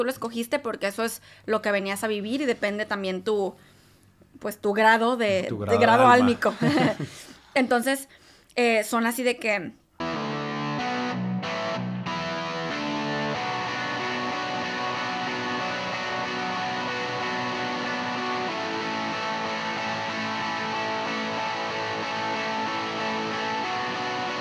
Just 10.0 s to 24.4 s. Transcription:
Already playing: E3 B3 E4
10.15 D3 A3 D4
10.79 B2 F#3 B3
11.11 B2 F#3
11.43 A2 E3 A3
11.74 B2 F#3
12.06 E3 B3 E4
12.70 D3 A3 D4
13.34 B2 F#3 B3 D4 F#4
13.66 B2 F#3 B3 D4 F#4
13.99 B2 F#3 B3 D4 F#4
14.31 B2 F#3 B3 D4 F#4
14.62 B2 F#3 B3 D4 F#4
14.95 B2 F#3 B3 D4 F#4
15.27 B2 F#3 B3 D4 F#4
15.59 B2 F#3 B3 D4 F#4
15.92 B2 F#3 B3 D4 F#4
16.24 B2 F#3 B3 D4 F#4
16.56 B2 F#3 B3 D4 F#4
16.88 B2 F#3 B3 D4 F#4
17.20 B2 F#3 B3 D4 F#4
17.52 B2 F#3 B3 D4 F#4
17.84 B2 F#3 B3 D4 F#4
18.16 B2 F#3 B3 D4 F#4
18.48 A2 E3 A3 C#4 A4
18.80 A2 E3 A3 C#4 A4
19.13 A2 E3 A3 C#4 A4
19.45 A2 E3 A3 C#4 A4
19.77 A2 E3 A3 C#4 A4
20.09 A2 E3 A3 C#4 A4
20.41 A2 E3 A3 C#4 A4
20.73 A2 E3 A3 C#4 A4
21.05 A2 E3 A3 C#4 A4
21.37 A2 E3 A3 C#4 A4
21.69 A2 E3 A3 C#4 A4
22.02 A2 E3 A3 C#4 A4
22.34 A2 E3 A3 C#4 A4
22.67 A2 E3 A3 C#4 A4
22.99 A2 E3 A3 C#4 A4
23.31 A2 E3 A3 C#4 A4
23.63 B2 F#3 B3 D4 F#4
23.95 B2 F#3 B3 D4 F#4
24.28 B2 F#3 B3 D4 F#4

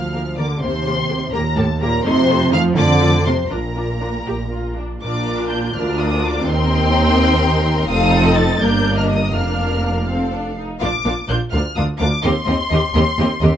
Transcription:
Already playing: D2 F3 F5 F6
0.14 A#3 A#4
0.37 D3 A#3 A#4 D5 D6
0.61 D#2 C3 A#3 G4 C5 C6
0.86 A#3 G4
1.11 A#3 G4
1.33 D#2 A#2 A#3 G4 A#4 A#5
1.56 A2 A#3 G4 A4 A5
1.80 A#2 A#3 G4 A#4 A#5
2.05 F2 C3 A3 D#4 C5 C6
2.28 A3 D#4
2.52 F3 A3 D#4 F5 F6
2.76 F2 D3 A3 F4 D5 D6
3.01 A3 F4
3.25 C3 A3 F4 C5 C6
3.50 A#1 A#2 D4 F4 A#4 A#5
3.76 D4 F4
4.00 D4 F4
4.26 A#1 G4
4.51 F4
4.76 D4
5.01 A#1 A#2 D4 F4 A#4 D5 D6
5.51 G6
5.74 D2 D4 F4 A#4 D5 F6
5.99 D#6
6.24 D6
6.46 D#2 C4 D#4 A#4 G5 C6
7.88 F1 F2 C4 D#4 A4 F5 D#6
8.25 D#5
8.37 A6
8.60 G1 G2 A#3 D4 A#4 D5 G6
8.97 D#5 F6
9.09 D#6
9.33 F1 F2 A#3 D4 A#4 F5 F6
10.05 C4 A4 F5
10.32 D4
10.57 D#4
10.80 A#1 A#2 D4 F4 A#4 F5 D6
11.04 A#1 A#2 D4 F4 A#4 F5
11.28 A#1 A#2 D4 F4 A#4 F5 G6
11.51 D2 D4 F4 A#4 F5 F6
11.76 D2 D4 F4 A#4 F5 D#6
11.97 D2 D4 F4 A#4 F5 D6
12.22 D#2 C4 G4 A#4 D#5 C6
12.45 D#2 C4 G4 A#4 D#5
12.70 D#2 C4 G4 A#4 D#5
12.94 D#2 C4 G4 A#4 D#5
13.17 D#2 C4 G4 A#4 D#5
13.41 D#2 C4 G4 A#4 D#5

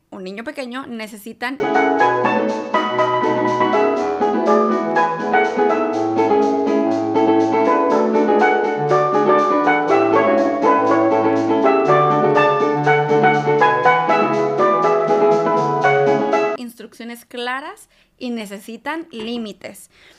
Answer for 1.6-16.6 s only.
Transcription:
Already playing: A4 F#5
1.62 C#4 E4 G#4
1.74 F#2 A4 F#5, shaker
1.99 B2 B4 G#5, shaker
2.23 B3 D#4 F#4 C#5 A5, shaker
2.36 B3 D#4 A4
2.49 shaker
2.73 B3 D#4 F#4 D#5 B5, shaker
2.85 B2
2.98 D#5 B5, shaker
3.07 B5
3.14 B5
3.21 B2 B3 D#4 A4 B5, shaker
3.29 B5
3.35 B3 D#4 F#4 B5
3.45 B5, shaker
3.52 B5
3.59 B3 D#4 F#4 B5
3.71 F#2 G#4 E5, shaker
3.96 E2, shaker
4.19 B3 E4 G#4, shaker
4.33 D2 B3 E4 B4
4.46 G#4 D5, shaker
4.69 B3 E4 F#4, shaker
4.82 E3
4.96 B4 G#5, shaker
5.18 E2 B3 E4 B4, shaker
5.31 B3 E4 G#4 A4 F#5
5.44 shaker
5.56 B3 E4 G#4
5.68 G#2 A4 E5, shaker
5.93 A2, shaker
6.16 C#4 E4 A4, shaker
6.29 F#2 C#4 E4 G#4
6.42 shaker
6.66 C#4 E4 G#4, shaker
6.79 A2
6.91 shaker
7.14 A2 C#4 E4 A4, shaker
7.26 C#4 E4 A4
7.40 shaker
7.52 C#4 E4 A4
7.65 E2 D4 B4, shaker
7.89 D2 D4 A4, shaker
8.13 D4 F#4 A4, shaker
8.26 C#2 D4 F#4 G#4
8.39 A4 F#5, shaker
8.63 D4 F#4 A4, shaker
8.76 D3
8.89 F#4 D5, shaker
9.12 D4 F#4 G#4, shaker
9.25 D4 F#4 A4
9.29 D5
9.39 shaker
9.50 D4 F#4 B4
9.62 E3 A4, shaker
9.67 F#5
9.87 A2 G4 E5, shaker
10.11 C#4 E4 A4, shaker
10.15 E4 C#5
10.24 G2 C#4 E4 F#4
10.38 shaker
10.61 C#4 D4 E4 A4, shaker
10.66 B4
10.74 A2
10.86 E4, shaker
10.91 C#5
11.10 A2 C#4 E4 A4, shaker
11.23 C#4 E4 A4
11.36 shaker
11.48 C#4 E4 A4
11.60 E2 G4, shaker
11.65 E5
11.85 D3 F#4 D5, shaker
12.09 D4 F#4 A4, shaker
12.22 C#3 D4 F#4 A4
12.35 D5 A5, shaker
12.60 D4 F#4 A4, shaker
12.71 D3
12.84 A4 F#5, shaker
13.08 D3 D4 F#4 A4, shaker
13.21 D4 F#4 A4 F#5
13.34 shaker
13.46 D4 F#4 A4
13.58 B2 B4 G#5, shaker
13.83 E3 B4 F#5, shaker
14.07 B3 E4 G#4 E5, shaker
14.21 C#3 B3 E4 F#4
14.33 shaker
14.58 B3 E4 F#4 B4 D5, shaker
14.71 E3
14.83 G#4 E5, shaker
14.92 E5
15.00 E5
15.07 E3 B3 E4 G#4 E5, shaker
15.15 E5
15.19 B3 E4 G#4 E5
15.31 E3 E5, shaker
15.39 E5
15.45 B3 E4 B4 E5
15.57 D3, shaker
15.81 C#3 C#5 F#5, shaker
16.06 C#4 E4 G#4, shaker
16.19 C#4 E4 G#4
16.32 G#4 E5, shaker

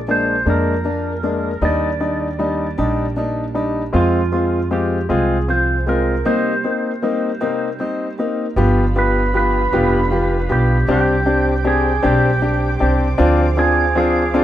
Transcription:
Already playing: A#1 D5
0.07 F3 G#3 A#3 D4 F4 G#4
0.11 C5
0.46 F2 A#2 D3 F3 G#3 A#3 D4 F4 G#4
0.50 A#4
0.84 F3 A#3 D4 F4 G#4
1.23 F3 G#3 A#3 D4 F4 G#4
1.61 D#2 D#3 G3 A#3 D4 D#4 G4 D5
2.00 G3 A#3 D4 D#4 G4
2.39 G3 A#3 D4 D#4 G4
2.78 A#1 D#3 G3 A#3 D4 D#4 G4
3.16 G3 A#3 D4 D#4 G4
3.54 G3 A#3 D4 D#4 G4
3.93 F2 F3 G#3 C4 F4 G#4
4.32 G#3 C4 F4 G#4
4.71 F3 G#3 C4 F4 G4
5.09 C2 F3 G#3 C4 F4 G#4
5.48 F3 C4 F4 G#4 C5
5.86 G#3 C4 F4 G#4 A#4
6.25 C3 G3 A#3 C4 D#4 G4 C5
6.64 A#3 C4 D#4 G4
7.02 G3 A#3 C4 D#4 G4
7.41 C3 G3 A#3 C4 D#4 G4
7.79 G3 A#3 C4 D#4 G4
8.18 A#3 C4 D#4 G4
8.56 G1 G2 D3 F3 B3 D4 F4 G4 F5 B5
8.95 F3 B3 D4 F4 G4 B4
9.33 F3 B3 D4 F4 G4 B4
9.72 F1 G2 D3 F3 B3 D4 F4 G4
10.10 F3 B3 D4 F4 G4
10.49 B1 F3 B3 D4 F4 G4
10.87 C2 C3 G3 C4 D4 G4 C5 G5 D6
10.91 G4
11.25 C4 D4 G4
11.64 C4 D4 G4 G#4
12.03 B1 G3 C4 D4 G4
12.41 G3 C4 D4 G4
12.79 C2 C4 D4 G4
13.18 D2 D3 F3 C4 D4 F4 G#4 F5
13.56 C4 D4 F4 G#4
13.95 F3 C4 D4 F4 G#4
14.34 C2 D3 F3 C4 D4 F4 G#4

